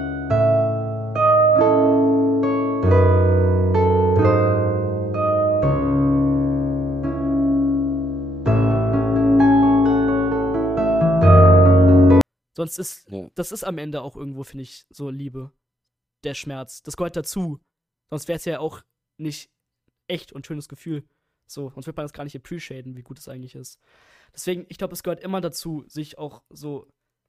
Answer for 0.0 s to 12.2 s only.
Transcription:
0.00 0.33 C#2 soft
0.00 1.55 C#4 soft
0.00 1.57 E4 soft
0.00 0.29 E5 medium
0.00 0.60 F#5 medium
0.30 2.90 A2 soft
0.30 2.90 E5 medium
1.15 1.87 D#5 medium
1.55 2.90 C#4 soft
1.55 2.90 E4 soft
1.60 3.73 A4 medium
2.43 2.90 C#5 medium
2.82 4.24 F#2 medium
2.82 4.18 D#4 soft
2.88 4.19 F#4 soft
2.88 4.40 B4 medium
3.74 4.24 A4 medium
4.16 5.65 G#2 medium
4.16 5.65 D#4 soft
4.22 5.66 F#4 soft
4.22 5.65 C5 medium
5.14 5.66 D#5 medium
5.62 8.52 C#2 soft
5.62 9.53 C#5 medium
7.03 8.92 C#4 soft
7.03 9.14 E4 soft
8.45 11.25 A1 soft
8.45 11.25 A2 soft
8.45 10.76 E5 medium
8.70 10.76 A3 soft
8.93 11.64 C#4 soft
9.16 10.53 E4 soft
9.39 9.84 A4 soft
9.39 10.18 G#5 medium
9.62 10.07 C#5 soft
9.85 10.30 A4 soft
9.85 11.40 F#5 medium
10.08 12.21 C#5 soft
10.31 12.09 A4 soft
10.54 11.26 E4 soft
10.77 11.43 A3 soft
10.77 11.26 E5 medium
11.01 11.26 E3 soft
11.21 12.21 F#1 soft
11.21 12.21 F#2 medium
11.21 12.21 D#5 medium
11.44 12.21 A3 soft
11.65 12.21 C#4 soft
11.88 12.21 F#4 soft
12.10 12.21 A4 soft
12.10 12.21 B4 medium

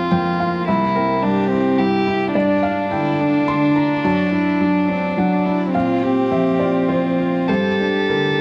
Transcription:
0.00 0.63 A#1 soft
0.00 0.12 F2 soft
0.00 0.13 C4 soft
0.00 0.70 C4 soft
0.00 0.28 F4 soft
0.00 0.67 F4 soft
0.00 0.70 C5 medium
0.11 0.56 F2 soft
0.11 1.23 A#3 soft
0.11 0.37 G5 medium
0.39 0.67 F4 soft
0.39 0.66 F5 medium
0.68 2.31 C2 medium
0.68 1.24 E4 soft
0.68 0.93 E5 medium
0.95 1.40 C4 soft
0.95 2.30 A#4 medium
1.23 1.68 G2 soft
1.23 1.50 D4 soft
1.23 1.81 G4 medium
1.51 1.80 C4 medium
1.51 1.96 E4 soft
1.78 2.23 G2 soft
1.78 2.33 E4 medium
1.78 2.33 G4 soft
2.07 2.35 E4 soft
2.34 4.01 G2 medium
2.34 5.70 D4 medium
2.34 2.90 D4 medium
2.34 2.61 D5 medium
2.63 3.09 D4 soft
2.63 2.89 F5 medium
2.91 3.37 D3 soft
2.91 3.22 E4 medium
2.91 3.44 G5 medium
3.21 4.05 D4 medium
3.21 3.65 D4 soft
3.48 3.93 D3 soft
3.48 3.74 C6 medium
3.76 4.04 D4 soft
3.76 4.02 A#5 medium
4.04 5.70 F#2 medium
4.04 4.32 F#4 medium
4.04 5.14 A5 medium
4.32 4.77 D4 soft
4.32 4.63 E4 medium
4.61 5.06 F#3 soft
4.61 4.92 D4 medium
4.89 5.20 C4 medium
4.89 5.34 D4 soft
5.17 5.63 F#3 soft
5.17 5.47 D4 soft
5.17 5.71 F#5 medium
5.46 5.75 D4 soft
5.46 5.74 E4 medium
5.74 7.45 A#2 soft
5.74 7.49 C4 soft
5.74 6.05 F4 medium
5.74 6.27 F5 medium
6.03 6.48 C4 soft
6.03 6.90 G4 medium
6.31 6.77 F3 soft
6.31 6.58 E5 medium
6.60 7.07 F4 soft
6.60 6.87 D5 medium
6.89 7.37 F3 soft
6.89 7.48 F4 soft
6.89 7.44 C5 medium
7.19 7.49 F4 soft
7.47 8.41 G2 soft
7.47 8.41 G4 medium
7.47 8.41 A4 soft
7.47 8.05 C5 medium
7.80 8.27 D4 soft
8.09 8.41 D3 soft
8.09 8.41 A#4 soft

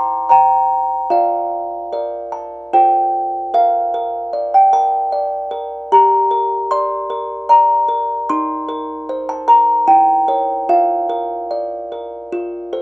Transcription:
0.00 0.27 C5 soft
0.00 0.27 G5 soft
0.00 0.28 A5 soft
0.00 0.29 C6 medium
0.29 1.07 C5 soft
0.29 1.08 G5 medium
0.29 1.07 A#5 medium
1.10 1.89 F4 medium
1.10 1.92 D5 medium
1.10 2.68 F5 medium
1.93 2.69 A#4 soft
1.93 2.69 D5 soft
2.32 2.71 A5 medium
2.73 3.51 F4 medium
2.73 3.50 A4 soft
2.73 3.50 C5 soft
2.73 3.50 G5 medium
3.54 3.93 A#4 medium
3.54 4.50 F5 medium
3.94 4.58 A#4 medium
4.33 4.97 D5 medium
4.54 4.74 G5 medium
4.73 5.36 A#4 medium
4.73 5.88 A5 medium
5.12 5.76 D5 medium
5.51 5.91 A#4 medium
5.92 8.26 G4 medium
5.92 6.68 A#5 medium
6.31 6.95 A#4 medium
6.71 7.35 D5 medium
6.71 7.47 C6 loud
7.10 7.74 A#4 medium
7.49 8.13 D5 medium
7.49 7.88 A#5 loud
7.88 8.29 A#4 medium
8.29 9.85 D#4 medium
8.29 9.25 C6 loud
8.69 9.33 A#4 medium
9.09 9.73 C5 medium
9.29 9.49 A5 loud
9.48 9.88 A#4 medium
9.48 9.87 A#5 loud
9.88 10.66 E4 medium
9.88 10.65 G5 loud
10.28 10.65 A#4 medium
10.28 10.65 C#5 medium
10.69 12.27 F4 medium
10.69 12.67 F5 medium
11.10 11.74 A#4 medium
11.51 12.15 D5 medium
11.92 12.32 A#4 soft
12.32 12.82 F4 medium
12.73 12.82 A4 medium
12.73 12.82 C5 soft

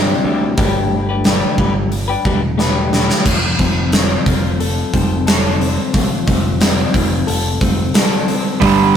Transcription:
0.00 0.13 G2 medium
0.00 0.56 C3 medium
0.00 0.24 E3 medium
0.00 0.24 C4 loud
0.00 0.25 D4 medium
0.00 0.25 G4 loud
0.24 0.52 D2 medium
0.24 0.56 E3 medium
0.24 0.57 C4 medium
0.24 0.57 D4 medium
0.24 0.57 G4 medium
0.57 1.41 G1 loud
0.57 1.24 G3 medium
0.57 1.25 A3 medium
0.57 1.09 D4 loud
0.57 1.09 G4 loud
0.57 1.08 B4 medium
0.57 kick loud
0.57 open hi-hat soft
1.09 1.25 D4 medium
1.09 1.26 G4 medium
1.09 1.26 B4 medium
1.24 1.92 G3 medium
1.24 1.57 A3 medium
1.24 1.58 D4 loud
1.24 1.59 G4 medium
1.24 1.59 B4 medium
1.24 snare loud
1.24 open hi-hat soft
1.58 2.14 G1 loud
1.58 1.75 A3 medium
1.58 1.74 D4 medium
1.58 1.74 G4 medium
1.58 1.74 B4 medium
1.58 kick medium
1.75 muted clean electric guitar stroke soft
1.92 open hi-hat soft
2.08 2.25 D4 medium
2.08 2.25 G4 medium
2.08 2.26 B4 medium
2.25 3.08 E1 medium
2.25 2.41 A3 medium
2.25 2.42 D4 medium
2.25 2.41 G4 medium
2.25 2.41 B4 medium
2.25 kick medium
2.58 3.23 G3 medium
2.58 2.92 A3 medium
2.58 2.92 D4 medium
2.58 2.93 G4 medium
2.58 2.93 B4 medium
2.58 snare medium
2.93 3.24 A3 medium
2.93 3.25 D4 medium
2.93 3.25 G4 medium
2.93 3.25 B4 medium
2.93 snare medium
3.10 snare medium
3.26 3.54 F1 medium
3.26 4.94 F3 medium
3.26 kick loud
3.26 crash loud
3.59 4.15 F1 medium
3.59 3.93 C4 medium
3.59 kick medium
3.59 open hi-hat soft
3.92 4.93 C4 medium
3.92 snare loud
3.92 open hi-hat medium
4.26 4.82 F1 medium
4.26 5.94 F4 medium
4.26 kick medium
4.26 open hi-hat medium
4.60 5.25 A4 medium
4.60 open hi-hat medium
4.94 5.77 F1 medium
4.94 5.59 C4 medium
4.94 kick medium
4.94 open hi-hat medium
5.27 6.94 A4 medium
5.27 snare loud
5.27 open hi-hat medium
5.60 6.26 C4 medium
5.60 open hi-hat medium
5.94 6.08 C2 medium
5.94 7.62 F3 medium
5.94 kick loud
5.94 open hi-hat medium
6.27 6.83 F1 medium
6.27 6.60 C4 medium
6.27 kick medium
6.27 open hi-hat medium
6.61 7.60 C4 medium
6.61 snare loud
6.61 open hi-hat medium
6.94 7.22 F1 medium
6.94 8.62 F4 medium
6.94 kick medium
6.94 open hi-hat medium
7.27 7.56 F1 loud
7.27 7.93 A4 medium
7.27 open hi-hat medium
7.61 7.89 F1 medium
7.61 8.27 C4 medium
7.61 kick medium
7.61 open hi-hat medium
7.94 8.62 A4 medium
7.94 snare loud
7.94 open hi-hat medium
8.28 8.62 C4 medium
8.28 open hi-hat medium
8.60 8.90 G1 loud
8.60 8.96 G2 medium
8.60 8.96 D3 loud
8.60 8.96 G3 medium
8.60 8.96 G3 loud
8.60 kick loud
8.60 open hi-hat medium

